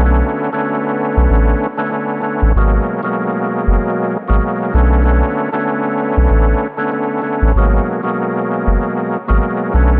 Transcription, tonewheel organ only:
X:1
M:4/4
L:1/16
Q:"Swing 16ths" 1/4=96
K:Blyd
V:1 name="Tonewheel organ"
[=D,=A,B,C]3 [D,A,B,C]6- [D,A,B,C] z [D,A,B,C] [D,A,B,C]2 [D,A,B,C]2 | [B,,F,G,A,]3 [B,,F,G,A,]6- [B,,F,G,A,] z [B,,F,G,A,]3 [=D,=A,B,C]2 | [=D,=A,B,C]3 [D,A,B,C]6- [D,A,B,C] z [D,A,B,C] [D,A,B,C]2 [D,A,B,C]2 | [B,,F,G,A,]3 [B,,F,G,A,]6- [B,,F,G,A,] z [B,,F,G,A,]3 [=D,=A,B,C]2 |]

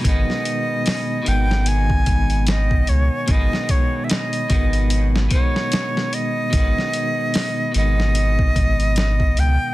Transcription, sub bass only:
X:1
M:4/4
L:1/8
Q:"Swing 16ths" 1/4=74
K:G#m
V:1 name="Sub bass" clef=bass
G,,, z2 G,,,2 G,,,2 C,, | G,,, z2 G,,,2 z3 | G,,, z2 G,,,2 G,,,2 C,, |]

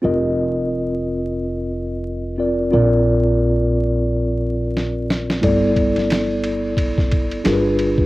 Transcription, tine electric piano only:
X:1
M:4/4
L:1/8
Q:"Swing 16ths" 1/4=89
K:Bbmix
V:1 name="Tine electric piano"
[CFBe]6- [CFBe] [CFBd] | [CFBd]8 | [=A,=B,=E=Ad]6 [DF_A_B=B]2 |]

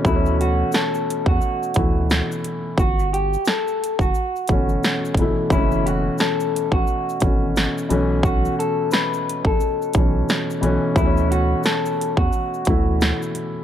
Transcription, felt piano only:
X:1
M:4/4
L:1/16
Q:"Swing 16ths" 1/4=88
K:D
V:1 name="Felt piano"
[B,,E,A,B,C]4- [B,,E,A,B,C] z4 z [B,,E,A,E]4- [B,,E,A,E] z | z8 z2 [B,,E,A,C]2 z2 [B,,E,A,E]2 | [B,,E,^G,A,C]4- [B,,E,G,A,C] z4 z [B,,E,A,C]4 [B,,E,A,C]2- | [B,,E,A,C]4 z6 [B,,E,A,C]2 z2 [B,,E,A,C]2 |
[B,,E,A,B,C]4- [B,,E,A,B,C] z4 z [B,,E,A,E]4- [B,,E,A,E] z |]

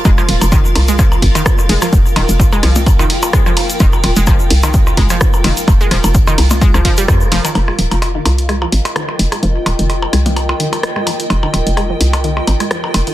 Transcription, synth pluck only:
X:1
M:4/4
L:1/16
Q:"Swing 16ths" 1/4=128
K:Cphr
V:1 name="Synth pluck" clef=bass
A, F, z2 E, z2 A, F, z2 E, z2 A, F, | z2 E, z2 A, F, z2 E, z2 A, F, z2 | E, z2 A, F, z2 E, z2 A, F, z2 E, z | z A, F, z2 E, z2 A, F, F, G, G, z F, E, |
z A, F, z2 E, z2 A, F, z2 E, z2 A, | F, z2 E, z2 A, F, z2 E, z2 A, F, z | z E, z2 A, F, z2 E, z2 A, F, z2 E, |]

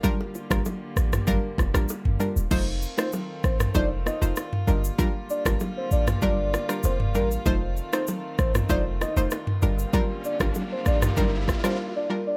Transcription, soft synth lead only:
X:1
M:4/4
L:1/16
Q:1/4=97
K:Gm
V:1 name="Soft synth lead"
z16 | z3 c z2 c z d z e z4 z | z2 d z2 c d z d3 z c z B z | z3 c z2 c z d z e z4 z |
z2 d z2 c d z B z2 c z d z d |]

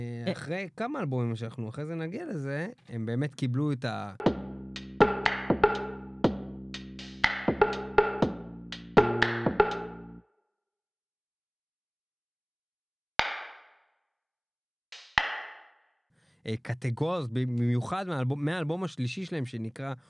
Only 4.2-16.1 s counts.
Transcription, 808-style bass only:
X:1
M:4/4
L:1/8
Q:1/4=121
K:Cdor
V:1 name="808-style bass" clef=bass
C,,3 C,,2 C,,3 | C,,4- C,, C,,3 | B,,,3 B,,2 B,,,3 | z8 |
z8 | z8 |]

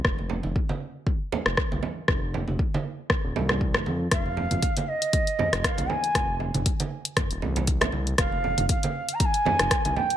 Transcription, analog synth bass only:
X:1
M:4/4
L:1/16
Q:"Swing 16ths" 1/4=118
K:Fm
V:1 name="Analog synth bass" clef=bass
F,,,3 F,,, z6 z F,,, z C,, z2 | F,,,3 F,,, z4 z E,,, C,,2 C,, F,,, F,,2 | F,,,3 F,,, z6 z F,,, z C,, z2 | F,,,3 F,,, z4 z E,,, C,,4 C,,2 |
F,,,3 F,,, z6 z F,,, z C,, z2 |]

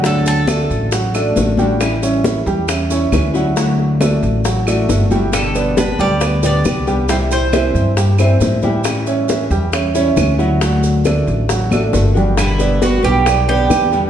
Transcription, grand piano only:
X:1
M:4/4
L:1/8
Q:1/4=136
K:G
V:1 name="Grand piano"
[F,Ff]2 [A,Ad]2 [F,Ff] [A,Ad]2 [G,Gg]- | [G,Gg] [^C^ce]2 [G,Gg] [Cce] [Cce]2 [F,Ff] | [F,Ff]2 [A,Ad]2 [F,Ff] [A,Ad]2 [G,Gg]- | [G,Gg] [B,Bd]2 [G,Gg] [B,Bd] [B,Bd]2 [G,Gg] |
[G,Gg]2 [Cce]2 [G,Gg] [Cce]2 [G,Gg]- | [G,Gg] [^C^ce]2 [G,Gg] [Cce] [Cce]2 [F,Ff] | [F,Ff]2 [A,Ad]2 [F,Ff] [A,Ad]2 [G,Gg] | z [B,Bd]2 [G,Gg] [B,Bd] [B,Bd]2 [G,Gg] |]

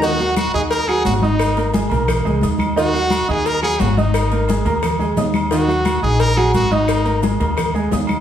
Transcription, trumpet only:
X:1
M:4/4
L:1/8
Q:1/4=175
K:Ebm
V:1 name="Trumpet"
G2 G A B A G E- | E2 z6 | G3 A B A G E- | E2 z6 |
G3 A B A G E- | E2 z6 |]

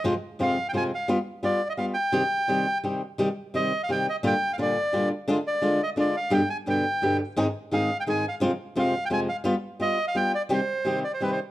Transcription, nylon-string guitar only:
X:1
M:3/4
L:1/16
Q:1/4=172
K:Cm
V:1 name="Nylon-string guitar" clef=bass
[F,,C,F,A,CF] z3 [F,,C,F,A,CF]2 z2 [F,,C,F,A,CF]2 z2 | [G,=B,F] z3 [G,B,F]2 z2 [G,B,F]2 z2 | [C,E,G,CG] z3 [C,E,G,CG]2 z2 [C,E,G,CG]2 z2 | [C,E,G,CG] z3 [C,E,G,CG]2 z2 [C,E,G,CG]2 z2 |
[B,,D,G,DF] z3 [B,,D,G,DF]2 z2 [B,,D,G,DF]2 z2 | [D,A,DF] z3 [D,A,DF]2 z2 [D,A,DF]2 z2 | [G,,=B,,D,G,=B,G] z3 [G,,B,,D,G,B,G]2 z2 [G,,B,,D,G,B,G]2 z2 | [A,,E,A,CEA] z3 [A,,E,A,CEA]2 z2 [A,,E,A,CEA]2 z2 |
[F,,C,F,A,CF] z3 [F,,C,F,A,CF]2 z2 [F,,C,F,A,CF]2 z2 | [G,=B,F] z3 [G,B,F]2 z2 [G,B,F]2 z2 | [C,E,G,CG] z3 [C,E,G,CG]2 z2 [C,E,G,CG]2 z2 |]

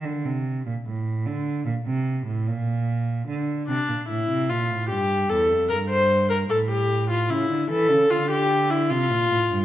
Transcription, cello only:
X:1
M:4/4
L:1/16
Q:1/4=75
K:Dphr
V:1 name="Cello" clef=bass
D, C,2 B,, A,,2 D,2 B,, C,2 A,, B,,4 | D,2 C, B,, A,, C, B,, A,, G,,2 =E,, F,, G,,4 | A,,4 ^C, D, =E, C, D,4 =C, B,, A,, G,, |]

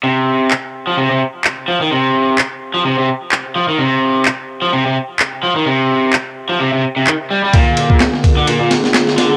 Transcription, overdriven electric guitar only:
X:1
M:4/4
L:1/16
Q:"Swing 16ths" 1/4=128
K:Bbmix
V:1 name="Overdriven electric guitar" clef=bass
C,4 z3 F, C, C, z4 F, E, | C,4 z3 F, C, C, z4 F, E, | C,4 z3 F, C, C, z4 F, E, | C,4 z3 F, C, C, z C, E, z G, G, |
B,,4 z3 D, B,, B,, z4 D, D, |]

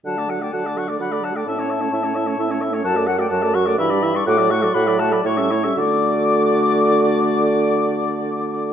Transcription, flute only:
X:1
M:3/4
L:1/16
Q:1/4=125
K:D
V:1 name="Flute"
a2 f g a2 c' d' b2 a g | a8- a2 z2 | a2 f g a2 c' d' b3 c' | d'2 c'2 b2 a b c'4 |
d'12- | d'12 |]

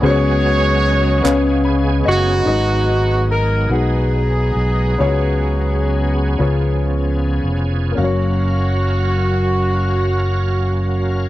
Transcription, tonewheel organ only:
X:1
M:6/8
L:1/8
Q:3/8=45
K:F#
V:1 name="Tonewheel organ"
z4 g c | z6 | z6 | z6 |]
V:2 name="Tonewheel organ"
[F,G,B,CG]3 [C,G,B,CG]3 | [F,A,B,DG]6 | [F,B,CG]3 [E,B,CG]3 | [F,CAe]6 |]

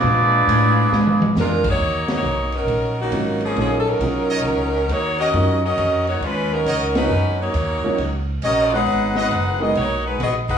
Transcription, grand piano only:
X:1
M:4/4
L:1/8
Q:"Swing" 1/4=136
K:Ebm
V:1 name="Grand piano"
z8 | z6 [G,DEFB] z | [G,DEFB] z [G,DEFA]3 z3 | [G,DEFB] z6 [G,DEFB] |
z3 [G,DEFB] z3 [A,CEGd]- | [A,CEGd]2 z [A,CEGB] z4 |]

